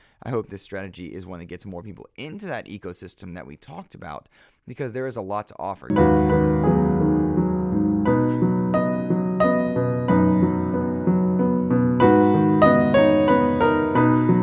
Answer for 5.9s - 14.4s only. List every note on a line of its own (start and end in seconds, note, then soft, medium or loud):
5.90 7.72 G#2 medium
5.90 6.31 D#3 soft
5.90 6.67 F#3 soft
5.90 5.96 B4 medium
5.90 8.07 C#5 medium
5.90 8.08 D#5 medium
5.90 8.08 F#5 medium
5.96 8.02 D#2 soft
5.96 6.96 F#4 soft
5.96 6.28 B4 medium
6.29 6.99 D#3 soft
6.29 6.65 B4 medium
6.64 7.36 F#3 soft
6.64 7.67 B3 soft
6.64 7.66 G#4 soft
7.00 8.03 D#3 soft
7.37 8.05 F#3 soft
7.72 8.05 G#2 soft
8.05 9.74 B2 soft
8.05 9.05 D#4 soft
8.05 8.71 B4 medium
8.42 9.09 F#3 soft
8.74 9.43 B3 soft
8.74 9.39 D#5 medium
9.10 10.38 F#3 soft
9.40 10.71 B3 soft
9.40 10.04 D#5 medium
9.76 11.02 B2 soft
10.08 11.97 F#2 soft
10.08 11.02 D#4 soft
10.08 11.02 B4 medium
10.42 11.05 F#3 soft
10.74 11.38 B3 soft
11.07 11.98 F#3 soft
11.39 12.00 B3 soft
11.70 12.00 B2 medium
12.00 13.91 G#2 medium
12.00 12.92 F#4 medium
12.00 12.65 B4 medium
12.34 13.58 D#3 soft
12.62 13.29 B3 medium
12.62 12.92 D#5 medium
12.94 13.60 D#4 medium
12.94 13.28 C#5 medium
13.28 13.93 B3 medium
13.28 13.62 B4 medium
13.61 13.94 D#4 medium
13.61 13.92 A#4 medium
13.95 14.42 B2 medium
13.95 14.42 D#4 medium
13.95 14.42 B4 medium
14.29 14.42 F#3 medium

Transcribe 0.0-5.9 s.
I hope this strategy is one that gets more people into that ecosystem that we talked about because there is a lot to offer.